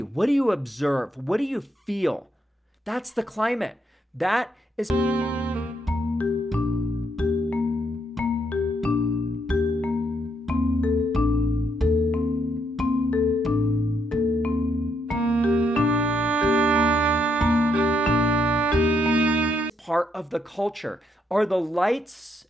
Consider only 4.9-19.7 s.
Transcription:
Already playing: C4 G4
4.90 D#2
5.22 A#3
5.55 A#3
5.87 D#2 A#3
6.20 G4
6.52 A#1 D4
7.18 D#2 G4
7.53 A#3
8.17 D#2 A#3
8.52 G4
8.83 A#1 D4
9.49 D#2 G4
9.84 A#3
10.48 D#2 C4
10.83 A4
11.15 A1 D4
11.81 D#2 A4
12.14 C4
12.79 D#2 C4
13.13 A4
13.45 A1 D4
14.11 D#2 A4
14.45 C4
15.10 D#2 A#3
15.44 G4
15.76 A#1 D4
16.41 D#2 G4
16.76 A#3
17.41 D#2 A#3
17.73 D4 G4
18.06 A#1 D4
18.71 D#2 D#4 G4
19.06 A#3

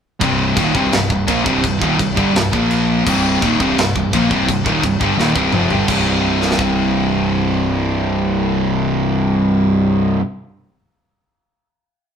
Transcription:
0.20 C1 C2 G2 C3, kick, china
0.56 D#1 D#2 A#2 D#3, kick, china
0.74 C1 C2 G2 C3, kick
0.92 C1 C2 G2, snare, china
1.09 C1 C2 G2, kick
1.27 A#1 A#2 F3 A#3, kick, china
1.46 C1 C2 G2 C3, kick
1.64 C1 C2 G2, kick, china
1.78 D#1 D#2 A#2, kick
1.82 D#2 A#2 D#3
1.96 C1 C2 G2, kick
2.00 C2, china
2.16 G1 G2 D3 G3, kick
2.33 C1 C2 G2, snare, china
2.52 A#1 A#2 F3 A#3, kick
2.71 china
3.07 C1 C2 G2 C3, kick, china, crash
3.42 D#1 D#2 A#2 D#3, kick, china
3.60 C1 C2 G2 C3, kick
3.77 C1 C2 G2, snare, china
3.96 C1 C2 G2, kick
4.13 A#1 A#2 F3 A#3, kick, china
4.31 C1 C2 G2 C3, kick
4.49 C1 C2 G2, kick, china
4.66 D#1 D#2 A#2 D#3, kick
4.83 C1 C2 G2, kick, china
5.01 G1 G2 D3 G3, kick
5.17 D#1 D#2 A#2 D#3, snare
5.35 C1 C2 G2 C3, kick
5.52 F1 F2 C3 F3, mid tom
5.70 G1 G2 D3 G3, floor tom
5.87 C1 C2 G2, kick, crash
5.91 C3
6.42 snare
6.51 snare
6.59 kick

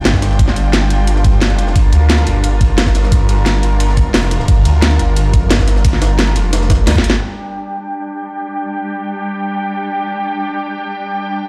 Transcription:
Already playing: G3 D4 F4 G5
0.05 G1, snare, closed hi-hat, ride
0.14 kick, snare
0.22 snare, closed hi-hat, ride
0.31 snare
0.39 kick, closed hi-hat, ride
0.48 snare
0.56 closed hi-hat, ride
0.73 snare, closed hi-hat, ride
0.90 G1, closed hi-hat, ride
1.07 closed hi-hat, ride
1.16 snare
1.24 kick, closed hi-hat, ride
1.41 snare, closed hi-hat, ride
1.49 F#1, ride
1.59 closed hi-hat, ride
1.67 snare
1.76 G1 A#4, kick, closed hi-hat, ride
1.93 D2, closed hi-hat, ride
2.10 snare, closed hi-hat, ride
2.18 ride
2.27 G1, closed hi-hat, ride
2.44 closed hi-hat, ride
2.61 kick, closed hi-hat, ride
2.78 G1, snare, closed hi-hat, ride
2.86 kick, snare
2.95 snare, closed hi-hat, ride
3.03 snare
3.12 kick, closed hi-hat, ride
3.29 closed hi-hat, ride
3.46 snare, closed hi-hat, ride
3.63 G1, closed hi-hat, ride
3.80 closed hi-hat, ride
3.89 snare
3.97 kick, closed hi-hat, ride
4.14 F1, snare, closed hi-hat, open hi-hat
4.23 ride
4.31 closed hi-hat, ride
4.40 snare
4.48 G1, kick, closed hi-hat, ride
4.65 D2, closed hi-hat, ride
4.82 snare, closed hi-hat, ride
4.91 ride
4.99 G1, closed hi-hat, ride
5.16 closed hi-hat, ride
5.34 kick, closed hi-hat, ride
5.51 G1, snare, closed hi-hat, ride
5.59 kick, snare
5.68 snare, closed hi-hat, ride
5.76 snare
5.85 kick, closed hi-hat, ride
5.93 snare
6.02 snare, closed hi-hat, ride
6.19 snare, closed hi-hat, ride
6.27 ride
6.36 F1, closed hi-hat, ride
6.53 snare, closed hi-hat, ride
6.62 snare
6.70 kick, snare, closed hi-hat, ride
6.87 D2, snare, closed hi-hat, open hi-hat
6.95 kick, snare, ride
7.04 G1, closed hi-hat, ride
7.10 snare
7.13 snare
7.21 G3 D4 G4 G5

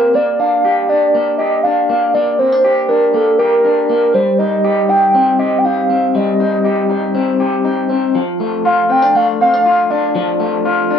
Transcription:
Already playing: A#3 C4 G4 A#4
0.14 A#3 D5
0.39 D4 F5
0.65 G4
0.89 D4 D5
1.15 A#3
1.38 G4 D#5
1.63 D4 F5
1.90 A#3
2.14 A#3 D5
2.39 C4 C5
2.52 D4
2.64 G4
2.89 D4 A#4
3.14 A#3 A4
3.39 G4 A#4
3.64 D4
3.90 A#3
4.14 G3 C5
4.38 D#4 D#5
4.64 G4
4.89 D#4 G5
5.15 C4
5.39 G4 D#5
5.59 G5
5.65 D#4 F5
5.90 C4
6.15 G3 D#5
6.40 D#4
6.65 G4
6.90 D#4
7.15 C4
7.40 G4
7.65 D#4
7.90 C4
8.15 F3
8.40 A3
8.65 F4 F5
8.90 C4 G5
9.02 D4
9.15 A3 F5
9.41 C4 F5
9.54 D4
9.66 F4
9.90 D4 D5
10.15 F3
10.40 A3
10.65 F4
10.91 D4

